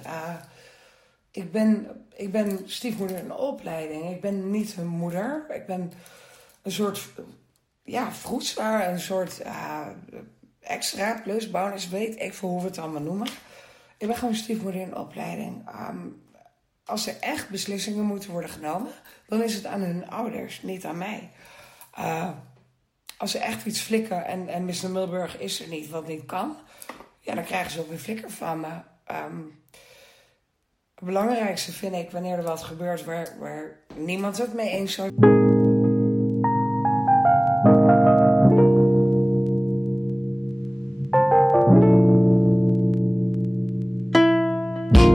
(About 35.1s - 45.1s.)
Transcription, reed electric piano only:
35.10 35.23 D#4 medium
35.10 35.21 A#4 medium
35.18 37.59 A#2 medium
35.18 37.60 G#3 soft
35.22 37.61 C4 medium
35.22 37.63 D#4 medium
35.27 37.64 A#4 medium
36.44 36.82 A#5 medium
36.85 37.06 G#5 medium
37.08 37.24 G5 medium
37.25 37.63 F5 medium
37.63 38.45 A#2 medium
37.63 38.46 G#3 medium
37.63 38.46 C4 medium
37.63 38.47 D#4 medium
37.63 37.87 D#5 medium
37.68 38.48 A#4 medium
37.89 38.05 F5 medium
38.06 38.44 D#5 medium
38.42 41.65 C3 medium
38.42 41.66 G3 medium
38.47 41.67 D4 medium
38.47 40.87 F4 medium
38.52 38.56 A4 medium
38.58 40.91 A#4 medium
41.13 41.30 C5 medium
41.13 41.30 A5 medium
41.31 41.53 A#4 medium
41.31 41.52 G5 medium
41.54 41.92 F4 soft
41.54 41.92 D5 medium
41.67 44.89 B2 medium
41.67 44.90 F#3 medium
41.71 44.91 C#4 medium
41.71 44.92 E4 medium
41.76 41.81 G#4 medium
41.82 44.97 A4 medium
44.91 45.14 A#2 medium
44.91 45.14 G#3 medium
44.96 45.14 C4 medium
44.96 45.04 D4 soft
45.00 45.14 A#4 medium
45.04 45.14 D#4 medium

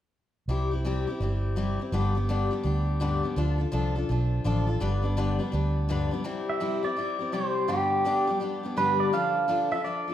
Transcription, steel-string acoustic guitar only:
0.49 0.71 C3 medium
0.49 0.71 G3 medium
0.49 0.71 C4 medium
0.49 0.72 E4 medium
0.49 0.70 G4 medium
0.71 0.85 C4 soft
0.71 0.85 E4 soft
0.71 0.84 G4 medium
0.85 1.07 C3 medium
0.85 1.07 G3 medium
0.85 1.08 C4 medium
0.85 1.07 E4 medium
0.85 1.06 G4 medium
1.07 1.21 C4 soft
1.07 1.21 E4 soft
1.07 1.20 G4 medium
1.21 1.56 G3 medium
1.21 1.56 C4 medium
1.21 1.57 E4 medium
1.21 1.57 G4 medium
1.56 1.79 C3 medium
1.56 1.79 G3 medium
1.56 1.79 C4 medium
1.56 1.80 E4 medium
1.56 1.78 G4 medium
1.80 1.93 C4 soft
1.80 1.93 E4 soft
1.80 1.92 G4 soft
1.92 2.15 G2 medium
1.92 2.15 D3 medium
1.92 2.16 G3 medium
1.92 2.16 B3 medium
1.92 2.15 D4 medium
1.92 2.14 G4 medium
2.15 2.28 G3 soft
2.15 2.29 B3 soft
2.15 2.29 D4 soft
2.15 2.28 G4 medium
2.29 2.52 G2 medium
2.29 2.52 D3 medium
2.29 2.52 G3 medium
2.29 2.52 B3 medium
2.29 2.50 D4 medium
2.29 2.50 G4 medium
2.51 2.62 G3 soft
2.51 2.64 B3 soft
2.51 2.64 D4 medium
2.51 2.64 G4 soft
2.63 3.00 G3 medium
2.63 3.01 B3 medium
2.63 3.01 D4 medium
2.63 3.01 G4 medium
3.00 3.23 G2 medium
3.00 3.23 D3 medium
3.00 3.23 G3 medium
3.00 3.24 B3 medium
3.00 3.23 D4 medium
3.00 3.22 G4 medium
3.23 3.37 G3 soft
3.23 3.37 B3 soft
3.23 3.37 D4 soft
3.23 3.36 G4 soft
3.36 3.59 D3 medium
3.36 3.60 F3 medium
3.36 3.60 D4 medium
3.36 3.59 F4 medium
3.36 3.57 A4 medium
3.58 3.72 D4 soft
3.58 3.72 F4 medium
3.58 3.72 A4 medium
3.72 3.95 D3 medium
3.72 3.95 F3 medium
3.72 3.96 D4 medium
3.72 3.96 F4 medium
3.72 3.94 A4 medium
3.96 4.09 D4 soft
3.96 4.09 F4 soft
3.96 4.09 A4 medium
4.09 4.44 F3 medium
4.09 4.45 D4 medium
4.09 4.45 F4 medium
4.09 4.45 A4 medium
4.44 4.67 D3 medium
4.44 4.68 F3 medium
4.44 4.68 D4 medium
4.44 4.67 F4 medium
4.44 4.66 A4 medium
4.67 4.81 D4 soft
4.67 4.81 F4 soft
4.67 4.80 A4 soft
4.80 5.03 G2 medium
4.80 5.04 D3 medium
4.80 5.04 G3 medium
4.80 5.04 B3 medium
4.80 5.02 D4 medium
4.80 5.01 B4 medium
5.02 5.16 G3 soft
5.02 5.17 B3 soft
5.02 5.17 D4 soft
5.02 5.16 B4 soft
5.17 5.40 G2 medium
5.17 5.40 D3 medium
5.17 5.40 G3 medium
5.17 5.40 B3 medium
5.17 5.38 D4 medium
5.17 5.38 B4 medium
5.39 5.51 G3 soft
5.39 5.52 B3 soft
5.39 5.53 D4 medium
5.39 5.52 B4 medium
5.52 5.88 G3 medium
5.52 5.89 B3 medium
5.52 5.90 D4 medium
5.52 5.90 B4 medium
5.89 6.12 G2 medium
5.89 6.12 D3 medium
5.89 6.12 G3 medium
5.89 6.12 B3 medium
5.89 6.11 D4 medium
5.89 6.10 B4 medium
6.11 6.23 G3 soft
6.11 6.24 B3 soft
6.11 6.25 D4 medium
6.11 6.25 B4 soft
6.24 6.59 C3 medium
6.24 6.60 G3 medium
6.24 6.60 C4 medium
6.24 6.61 E4 medium
6.24 6.62 G4 medium
6.60 6.84 C3 medium
6.60 6.84 G3 medium
6.60 6.84 C4 medium
6.60 6.83 E4 medium
6.60 6.81 G4 medium
6.83 6.96 C4 soft
6.83 6.97 E4 soft
6.83 6.97 G4 soft
6.97 7.20 G3 soft
6.97 7.20 C4 soft
6.97 7.19 E4 medium
6.97 7.18 G4 medium
7.19 7.32 C4 soft
7.19 7.33 E4 soft
7.19 7.33 G4 soft
7.32 7.68 C3 medium
7.32 7.67 G3 medium
7.32 7.69 C4 medium
7.32 7.69 E4 medium
7.32 7.68 G4 medium
7.68 8.03 G2 medium
7.68 8.04 D3 medium
7.68 8.04 G3 medium
7.68 8.05 B3 medium
7.68 8.06 D4 medium
7.68 8.06 G4 medium
8.04 8.28 G2 medium
8.04 8.28 D3 medium
8.04 8.28 G3 medium
8.04 8.28 B3 medium
8.04 8.28 D4 medium
8.04 8.26 G4 medium
8.27 8.39 G3 soft
8.27 8.40 B3 soft
8.27 8.41 D4 soft
8.27 8.41 G4 medium
8.40 8.64 G3 medium
8.40 8.64 B3 medium
8.40 8.63 D4 medium
8.40 8.62 G4 medium
8.63 8.76 G3 soft
8.63 8.77 B3 soft
8.63 8.77 D4 soft
8.63 8.77 G4 soft
8.77 9.13 G2 medium
8.77 9.12 D3 medium
8.77 9.13 G3 medium
8.77 9.13 B3 medium
8.77 9.14 D4 medium
8.77 9.14 G4 medium
9.13 9.47 D3 medium
9.13 9.48 F3 medium
9.13 9.49 D4 medium
9.13 9.48 F4 medium
9.13 9.49 A4 medium
9.48 9.72 D3 medium
9.48 9.72 F3 medium
9.48 9.72 D4 medium
9.48 9.72 F4 medium
9.48 9.70 A4 medium
9.71 9.85 D4 soft
9.71 9.85 F4 soft
9.71 9.85 A4 soft
9.85 10.08 F3 soft
9.85 10.09 D4 medium
9.85 10.08 F4 soft
9.85 10.07 A4 medium
10.08 10.14 D4 soft
10.08 10.14 F4 soft
10.08 10.14 A4 soft

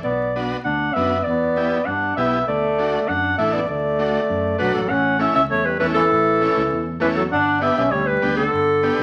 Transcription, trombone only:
0.04 0.36 B3 medium
0.65 0.96 D4 medium
0.95 1.26 B3 medium
1.26 1.87 B3 medium
1.86 2.16 D4 medium
2.17 2.45 B3 medium
2.46 3.10 A3 medium
3.08 3.37 D4 medium
3.38 3.55 A3 medium
3.53 3.68 B3 medium
3.69 4.56 A3 medium
4.60 4.74 F#3 medium
4.74 4.90 F#3 medium
4.88 5.19 C#4 loud
5.19 5.34 C#4 medium
5.34 5.41 C#4 medium
5.50 5.67 A3 medium
5.65 5.79 G3 medium
5.80 5.87 E3 medium
5.96 6.84 E3 medium
7.01 7.08 E3 medium
7.16 7.23 F#3 medium
7.32 7.60 D4 loud
7.62 7.76 B3 medium
7.78 7.92 C#4 medium
7.91 8.06 G3 medium
8.06 8.36 G3 medium
8.36 9.02 D3 medium

